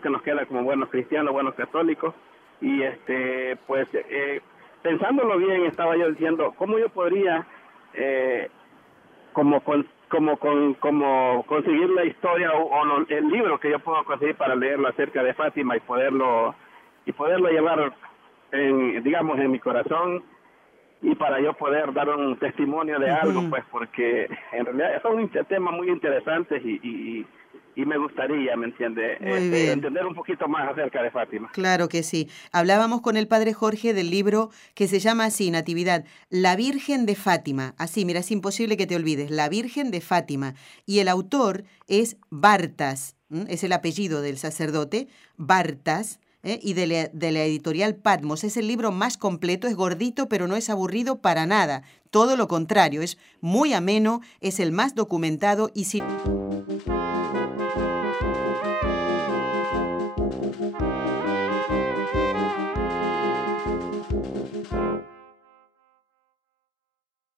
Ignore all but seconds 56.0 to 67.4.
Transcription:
Already playing: trumpet D#4, cornet G4
56.05 euphonium G3 D#4, snare
56.17 snare
56.24 tuba G2, euphonium G3 D#4, kick
56.48 euphonium G3 D#4, snare
56.67 euphonium G3 D#4, snare
56.78 snare
56.86 tuba F2, euphonium G#3 F4, trumpet F4, cornet G#4, kick
57.12 euphonium G#3 F4, snare
57.22 snare
57.31 tuba C2, euphonium G#3 F4, cornet B4, snare
57.35 trumpet G#4
57.56 euphonium G#3 F4, cornet C5, snare
57.60 trumpet G#4
57.68 snare
57.75 tuba F2, euphonium G#3 F4, cornet C5, kick, snare
57.79 trumpet G#4
58.01 euphonium G#3 F4, trumpet G4, cornet B4
58.12 snare
58.20 tuba C2, euphonium G#3 F4, trumpet G#4, cornet C5, kick
58.33 snare
58.43 euphonium G#3 F4, snare
58.54 snare
58.62 euphonium G#3 F4, trumpet C5, cornet D#5, snare
58.82 tuba F2, euphonium G#3 F4, trumpet G#4, cornet D5, kick
59.06 euphonium G#3 F4, snare
59.18 snare
59.27 tuba C2, euphonium G#3 F4, trumpet G#4, cornet C5, snare
59.52 euphonium G#3 F4, snare
59.63 snare
59.71 tuba F2, euphonium G#3 F4, kick, snare
59.96 euphonium G#3 F4, snare
60.17 tuba C2, euphonium G#3 F4, kick
60.30 snare
60.40 euphonium G#3 F4, snare
60.51 snare
60.58 euphonium G#3 F4, snare
60.74 trumpet F4, cornet G#4
60.79 tuba C2, euphonium G3 D#4, trumpet D#4, cornet G4, kick
61.03 euphonium G3 D#4, snare
61.15 snare
61.21 tuba G2, euphonium G3 D#4, cornet B4
61.25 trumpet G4, snare
61.48 euphonium G3 D#4, trumpet G#4, cornet C5, snare
61.61 snare
61.68 tuba C2, euphonium G3 D#4, trumpet G4, cornet C5, kick, snare
61.91 euphonium G3 D#4, trumpet G4, cornet B4, snare
62.06 snare
62.12 tuba G2, euphonium G3 D#4, trumpet G4, cornet C5, kick
62.26 snare
62.34 euphonium G3 D#4, cornet G#4, snare
62.39 trumpet F4
62.47 snare
62.53 euphonium G3 D#4, trumpet D#4, cornet G4
62.57 snare
62.73 tuba F2, euphonium G#3 F4, trumpet F4, cornet G#4, kick
62.89 snare
63.01 euphonium G#3 F4, snare
63.12 snare
63.20 tuba C2, euphonium G#3 F4, snare
63.33 snare
63.45 euphonium G#3 F4, snare
63.57 snare
63.65 tuba F2, euphonium G#3 F4, kick, snare
63.79 snare
63.90 euphonium G#3 F4, snare
64.01 snare
64.09 tuba C2, euphonium G#3 F4, kick
64.22 snare
64.32 euphonium G#3 F4, snare
64.44 snare
64.52 euphonium G#3 F4, snare
64.63 snare
64.71 tuba F1, euphonium G#3 F4, trumpet C4, cornet F4, kick

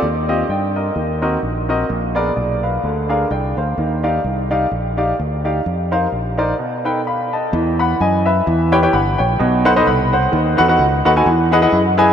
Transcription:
0.02 fingered electric bass D#2, grand piano D#3
0.29 grand piano C4 F4 G4 D#5
0.49 fingered electric bass G2, grand piano D5 G5
0.76 grand piano A#4 D#5
0.96 fingered electric bass D#2, grand piano D#3
1.22 grand piano C4 F#4 A#4 D#5
1.43 fingered electric bass A#1
1.69 grand piano C4 F#4 A#4 D#5
1.89 fingered electric bass A#1, grand piano A#2
2.15 grand piano B3 G#4 A#4 D5
2.36 fingered electric bass B1, grand piano G#4 D5
2.63 grand piano B4 F5
2.83 fingered electric bass D2, grand piano D3
3.09 grand piano D4 G#4 A#4 F5
3.31 fingered electric bass C2, grand piano D5 G5
3.57 fingered electric bass D2, grand piano C5 F5
3.78 fingered electric bass D#2, grand piano D#3
4.03 grand piano D#4 G4 D5 F5
4.24 fingered electric bass C2
4.51 grand piano D#4 G4 D5 F5
4.71 fingered electric bass A#1
4.97 grand piano D#4 G4 D5 F5
5.20 fingered electric bass D2
5.44 grand piano D#4 G4 D5 F5
5.66 fingered electric bass F2
5.91 grand piano D#4 A#4 C5 F5
6.12 fingered electric bass A#1
6.38 grand piano D#4 A#4 C5 D5
6.59 grand piano B2
6.85 grand piano D#4 A4 B4 G5
7.07 grand piano F5 B5
7.33 grand piano D#5 A5
7.53 fingered electric bass E2, grand piano E3
7.79 grand piano F#5 B5
8.00 fingered electric bass F#2, grand piano D#5 G#5
8.26 grand piano B4 E5
8.47 fingered electric bass E2, grand piano E3
8.72 grand piano E4 G4 B4 C#5 G5
8.82 grand piano E4 G4 B4 C#5 G5
8.93 fingered electric bass G1, grand piano F#5 B5
9.18 fingered electric bass A#1, grand piano C#5 G5
9.39 fingered electric bass B1, grand piano B2
9.65 grand piano D#4 A4 B4 C5 F#5
9.76 grand piano D#4 A4 B4 C5 D#5
9.87 fingered electric bass C2, grand piano F#5 B5
10.13 grand piano C5 F#5
10.32 fingered electric bass D#2, grand piano D#3
10.57 fingered electric bass E2, grand piano D#4 F#4 A4 B4 F#5
10.68 grand piano D#4 F#4 A4 B4 F#5
10.79 fingered electric bass C#2
11.05 fingered electric bass D#2, grand piano D#4 F#4 A4 B4 F#5
11.16 grand piano D#4 F#4 A4 B4 G#5
11.26 fingered electric bass E2, grand piano E3
11.52 grand piano E4 G#4 B4 D#5 F#5
11.62 grand piano E4 G#4 B4 D#5 F#5
11.72 fingered electric bass F#2
11.98 grand piano E4 G#4 B4 D#5 G#5

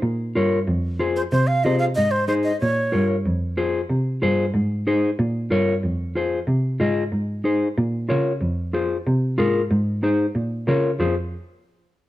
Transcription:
0.03 cello A#2
0.35 cello G2, clean electric guitar F4 A#4 C#5
0.68 cello F2
0.99 clean electric guitar F4 G#4 C5
1.16 flute C5
1.32 cello C3, flute C5
1.47 flute F5
1.64 cello C3, clean electric guitar F4 G#4 C5, flute D#5
1.79 flute F5
1.95 cello G#2, flute D#5
2.11 flute C5
2.28 clean electric guitar D#4 G#4 C5, flute C5
2.44 flute D#5
2.60 cello A#2, flute C#5
2.92 cello G2, clean electric guitar F4 A#4 C#5
3.25 cello F2
3.57 clean electric guitar F4 G#4 C5
3.90 cello C3
4.22 cello G2, clean electric guitar F4 G#4 C5
4.54 cello G#2
4.87 clean electric guitar D#4 G#4 C5
5.19 cello A#2
5.51 cello G2, clean electric guitar F4 A#4 C#5
5.83 cello F2
6.15 clean electric guitar F4 G#4 C5
6.47 cello C3
6.80 cello G#2, clean electric guitar F4 G#4 D#5
7.12 cello G#2
7.44 clean electric guitar D#4 G#4 C5
7.78 cello A#2
8.09 cello C#3, clean electric guitar F4 A#4 C#5
8.41 cello F2
8.73 clean electric guitar F4 G#4 C5
9.06 cello C3
9.38 cello G#2, clean electric guitar F4 G#4 A#4
9.70 cello G#2
10.03 clean electric guitar D#4 G#4 C5
10.35 cello A#2
10.67 cello C#3, clean electric guitar F4 A#4 C#5
10.99 cello F2, clean electric guitar F4 G#4 C5

